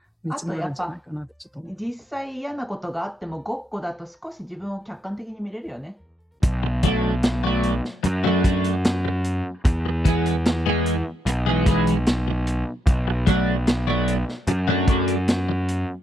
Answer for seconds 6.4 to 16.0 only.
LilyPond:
<<
  \new Staff \with { instrumentName = "Clean electric guitar" } { \time 4/4 \key b \dorian \tempo 4 = 75 r8 <fis a d' fis'>16 r8 <fis a d' fis'>16 r8. <fis a d' fis'>16 <fis a d' fis'>16 r4 r16 | r8 <e gis b gis'>16 r8 <e gis b gis'>16 r8. <e gis b gis'>16 <e gis b gis'>16 r4 r16 | r8 <fis a d' fis'>16 r8 <fis a d' fis'>16 r8. <fis a d' fis'>16 <fis a d' fis'>16 r4 r16 | }
  \new Staff \with { instrumentName = "Picked electric bass" } { \clef bass \time 4/4 \key b \dorian b,,2 fis,2 | e,2 b,,2 | b,,2 fis,2 | }
  \new DrumStaff \with { instrumentName = "Drums" } \drummode { \time 4/4 <hh bd>8 <hh bd>8 <hh sn>8 hh16 sn16 hh8 <hh bd>16 hh16 <hh sn>8 hh8 | <hh bd>8 <hh bd>16 hh16 <hh sn>8 hh8 hh8 <hh bd>16 hh16 <hh sn>8 hh8 | <hh bd>8 <hh bd>8 <hh sn>8 hh16 sn16 hh8 <hh bd>16 hh16 <hh sn>8 hh8 | }
>>